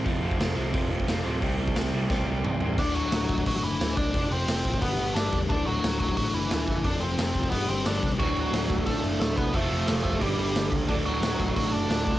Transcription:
0.05 picked electric bass F1, overdriven electric guitar F2 C3 F3, kick, open hi-hat
0.23 picked electric bass F1, overdriven electric guitar F2 C3 F3
0.31 kick
0.38 picked electric bass F1, overdriven electric guitar F2 C3 F3, snare, open hi-hat
0.56 picked electric bass C2, overdriven electric guitar F2 C3 F3
0.73 picked electric bass F1, overdriven electric guitar F2 C3 F3, kick, open hi-hat
0.90 picked electric bass F1, overdriven electric guitar F2 C3 F3
1.00 kick
1.07 picked electric bass F1, overdriven electric guitar F2 C3 F3, snare, open hi-hat
1.24 picked electric bass D1, overdriven electric guitar F2 C3 F3
1.41 picked electric bass C2, overdriven electric guitar C3 G3 C4, kick, open hi-hat
1.58 picked electric bass C2, overdriven electric guitar C3 G3 C4
1.68 kick
1.75 picked electric bass C2, overdriven electric guitar C3 G3 C4, snare, open hi-hat
1.93 picked electric bass C2, overdriven electric guitar C3 G3 C4
2.10 picked electric bass C2, overdriven electric guitar C3 G3 C4, kick, snare
2.27 picked electric bass C2, overdriven electric guitar C3 G3 C4
2.44 picked electric bass C2, overdriven electric guitar C3 G3 C4, mid tom
2.60 picked electric bass A1, overdriven electric guitar C3 G3 C4, floor tom
2.78 picked electric bass D1, overdriven electric guitar D2 A2 D3, lead electric guitar D4 D5, kick, crash
2.95 picked electric bass D1, lead electric guitar F#3 F#4, crash
3.12 picked electric bass D1, snare, crash
3.29 picked electric bass D1, kick, crash
3.38 kick
3.46 picked electric bass A1, lead electric guitar F#3 F#4, kick, crash
3.63 picked electric bass F#1, lead electric guitar E3 E4, crash
3.80 picked electric bass D1, snare, crash
3.97 picked electric bass C2, lead electric guitar D4 D5, kick, crash
4.13 picked electric bass F1, overdriven electric guitar F2 C3 F3, kick, crash
4.31 picked electric bass F1, lead electric guitar C4 C5, crash
4.48 picked electric bass F1, snare, crash
4.65 picked electric bass A1, kick, crash
4.74 kick
4.82 picked electric bass G1, overdriven electric guitar G2 D3 G3, lead electric guitar B3 B4, kick, crash
4.98 picked electric bass G1, crash
5.14 picked electric bass G1, lead electric guitar D4 D5, snare, crash
5.33 picked electric bass E1, kick, crash
5.48 picked electric bass D1, overdriven electric guitar D2 A2 D3, lead electric guitar D4 D5, kick, crash
5.66 picked electric bass D1, lead electric guitar F#3 F#4, crash
5.84 picked electric bass D1, snare, crash
5.99 picked electric bass D1, lead electric guitar F#3 F#4, kick, crash
6.09 kick
6.17 picked electric bass A1, lead electric guitar F#3 F#4, kick, crash
6.34 picked electric bass F#1, lead electric guitar E3 E4, crash
6.50 picked electric bass D1, snare, crash
6.67 picked electric bass F#1, kick, crash
6.84 picked electric bass F1, overdriven electric guitar F2 C3 F3, lead electric guitar D4 D5, kick, crash
7.00 picked electric bass F1, lead electric guitar C4 C5, crash
7.18 picked electric bass F1, snare, crash
7.35 picked electric bass F1, kick, crash
7.44 kick
7.50 picked electric bass G1, overdriven electric guitar G2 D3, lead electric guitar B3 B4, kick, crash
7.55 overdriven electric guitar G3
7.69 picked electric bass G1, lead electric guitar C4 C5, crash
7.85 picked electric bass G1, lead electric guitar D4 D5, snare, crash
8.03 picked electric bass C2, kick, crash
8.19 picked electric bass D1, overdriven electric guitar D2 A2 D3, lead electric guitar F#3 F#4, kick, crash
8.35 picked electric bass D1, crash
8.53 picked electric bass D1, snare, crash
8.70 picked electric bass D1, kick, crash
8.78 kick
8.86 picked electric bass A1, lead electric guitar A3 A4, kick, crash
9.04 picked electric bass F#1, crash
9.20 picked electric bass D1, lead electric guitar A3 A4, snare, crash
9.37 picked electric bass C2, lead electric guitar B3 B4, kick, crash
9.53 picked electric bass F1, overdriven electric guitar F2 C3 F3, lead electric guitar A3 A4, kick, crash
9.71 picked electric bass F1, crash
9.87 picked electric bass F1, lead electric guitar A3 A4, snare, crash
10.04 picked electric bass F1, lead electric guitar A3 A4, kick, crash
10.13 kick
10.20 picked electric bass G1, overdriven electric guitar G2 D3 G3, lead electric guitar G3 G4, kick, crash
10.38 picked electric bass G1, crash
10.54 picked electric bass G1, snare, crash
10.72 picked electric bass C#2, kick, crash
10.88 picked electric bass D1, overdriven electric guitar D2 A2 D3, lead electric guitar D4 D5, kick, crash
11.06 picked electric bass D1, lead electric guitar F#3 F#4, crash
11.22 picked electric bass D1, snare, crash
11.40 picked electric bass D1, kick, crash
11.48 kick
11.56 picked electric bass A1, lead electric guitar F#3 F#4, kick, crash
11.72 picked electric bass F#1, lead electric guitar D4 D5, crash
11.90 picked electric bass D1, snare, crash
12.07 picked electric bass C2, kick, crash

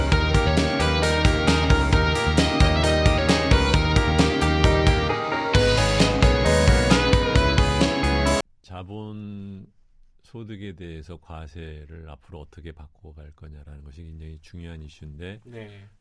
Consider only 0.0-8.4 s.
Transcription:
Already playing: overdriven electric guitar D#3 A#3 D#4 G4 A#4, clean electric guitar C#4, upright piano D#4 G4 A#4
0.11 picked electric bass D#2, overdriven electric guitar D#3 A#3 D#4 G4 A#4, upright piano D#4 G4 A#4, lead electric guitar A#4, kick, closed hi-hat
0.33 clean electric guitar A#3 G4, upright piano D#4 G4 A#4, kick, closed hi-hat
0.46 picked electric bass D#2, lead electric guitar C#5
0.56 upright piano D#4 G4 A#4, snare, closed hi-hat
0.79 picked electric bass D#2, overdriven electric guitar A#3 D#4 G4 A#4, upright piano D#4 G4 A#4, lead electric guitar B4, closed hi-hat
1.01 clean electric guitar G3 D#4, upright piano D#4 G4 A#4, lead electric guitar A#4, closed hi-hat
1.24 overdriven electric guitar A#3 D#4 G4 A#4, upright piano D#4 G4 A#4, kick, closed hi-hat
1.35 overdriven electric guitar D#4 G4 A#4
1.46 picked electric bass D#2, overdriven electric guitar A#3 D#4 G4 A#4, upright piano D#4 G4 A#4, clean electric guitar G#4, lead electric guitar A#4, snare, closed hi-hat
1.69 picked electric bass C#2, overdriven electric guitar A#3 D#4 G4 A#4, clean electric guitar C#4, upright piano D#4 G4 A#4, kick, open hi-hat
1.92 picked electric bass D#2, overdriven electric guitar D#3 A#3 D#4 G4 A#4, upright piano D#4 G4 A#4, lead electric guitar A#4, kick, closed hi-hat
2.14 clean electric guitar A#3 G4, upright piano D#4 G4 A#4, closed hi-hat
2.27 picked electric bass D#2
2.37 upright piano D#4 G4 A#4, lead electric guitar D#5, snare, closed hi-hat
2.60 picked electric bass D#2, overdriven electric guitar A#3 D#4 G4 A#4, upright piano D#4 G4 C#5, lead electric guitar D#5, kick, closed hi-hat
2.77 lead electric guitar E5
2.82 clean electric guitar G3 D#4, upright piano D#4 G4 A#4, lead electric guitar D#5, closed hi-hat
3.05 overdriven electric guitar A#3 D#4 G4 A#4, upright piano D#4 G4 A#4, kick, closed hi-hat
3.16 overdriven electric guitar D#4 G4 A#4, lead electric guitar C#5
3.27 overdriven electric guitar A#3 D#4 G4 A#4, upright piano D#4 G4 A#4, clean electric guitar G#4, snare, closed hi-hat
3.50 picked electric bass C#2, overdriven electric guitar A#3 D#4 G4 A#4, clean electric guitar C#4, upright piano D#4 G4 A#4, lead electric guitar B4, kick, open hi-hat
3.73 picked electric bass D#2, overdriven electric guitar D#3 A#3 D#4 G4 A#4, upright piano D#4 G4 A#4, lead electric guitar A#4, kick, closed hi-hat
3.96 clean electric guitar A#3 G4, upright piano D#4 G4 A#4, kick, closed hi-hat
4.08 picked electric bass D#2
4.19 upright piano D#4 G4 A#4, lead electric guitar G4, snare, closed hi-hat
4.41 picked electric bass D#2, overdriven electric guitar A#3 D#4 G4 A#4, upright piano D#4 G4 A#4, lead electric guitar G4, closed hi-hat
4.64 clean electric guitar G3 D#4, upright piano D#4 G4 A#4, kick, closed hi-hat
4.86 overdriven electric guitar A#3 D#4 G4 A#4, upright piano D#4 G4 A#4, kick, closed hi-hat
4.97 overdriven electric guitar D#4 G4 A#4
5.09 overdriven electric guitar A#3 D#4 G4 A#4, upright piano D#4 G4 A#4, clean electric guitar G#4
5.31 overdriven electric guitar A#3 D#4 G4 A#4, clean electric guitar C#4, upright piano D#4 G4 A#4
5.54 picked electric bass G#1, overdriven electric guitar G#2 D#3 G#3 B3 D#4 B4, upright piano B3 D#4 G#4 B4, lead electric guitar B4, kick, crash
5.65 overdriven electric guitar G#3 B3 D#4 B4
5.77 picked electric bass G#1, upright piano B3 D#4 G#4 B4, clean electric guitar B3 G#4, lead electric guitar C#5, hi-hat pedal, open hi-hat
5.99 upright piano B3 D#4 G#4 B4, lead electric guitar D#5, snare, hi-hat pedal, open hi-hat
6.21 picked electric bass B1, overdriven electric guitar G#3 B3 D#4 B4, upright piano B3 D#4 G#4 A#4, clean electric guitar G#4, lead electric guitar C#5, kick, hi-hat pedal, open hi-hat
6.45 picked electric bass D#2, clean electric guitar G#3 D#4, upright piano B3 D#4 G#4 B4, hi-hat pedal, open hi-hat
6.67 picked electric bass B1, overdriven electric guitar G#3 B3 D#4 B4, clean electric guitar A#3 F#4, upright piano B3 D#4 G#4 B4, kick, hi-hat pedal, open hi-hat
6.89 overdriven electric guitar G#3 B3 D#4 B4, upright piano B3 D#4 G#4 B4, clean electric guitar G#4, lead electric guitar B4, snare, hi-hat pedal, open hi-hat
7.12 overdriven electric guitar G#3 B3 D#4 B4, upright piano B3 D#4 G#4 B4, kick, hi-hat pedal, open hi-hat
7.35 picked electric bass C#2, overdriven electric guitar C#3 G#3 B3 E4 B4, upright piano C#4 E4 G#4 B4, lead electric guitar B4, kick, hi-hat pedal, open hi-hat
7.46 overdriven electric guitar B3 E4 B4
7.57 picked electric bass C#2, clean electric guitar B3 G#4, upright piano C#4 E4 G#4 C#5, kick, hi-hat pedal, open hi-hat
7.79 upright piano C#4 E4 G#4 C#5, lead electric guitar C#5, snare, hi-hat pedal, open hi-hat
8.03 picked electric bass C#2, overdriven electric guitar G#3 B3 E4 B4, upright piano C#4 E4 G#4 B4, clean electric guitar G#4, hi-hat pedal, open hi-hat
8.26 clean electric guitar G#3 E4, upright piano C#4 E4 G#4 C#5, hi-hat pedal, open hi-hat

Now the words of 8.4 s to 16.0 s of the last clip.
자본 소득에 대해서 과세를 앞으로 어떻게 바꿔갈 거냐라는 것이 굉장히 중요한 이슈인데 네.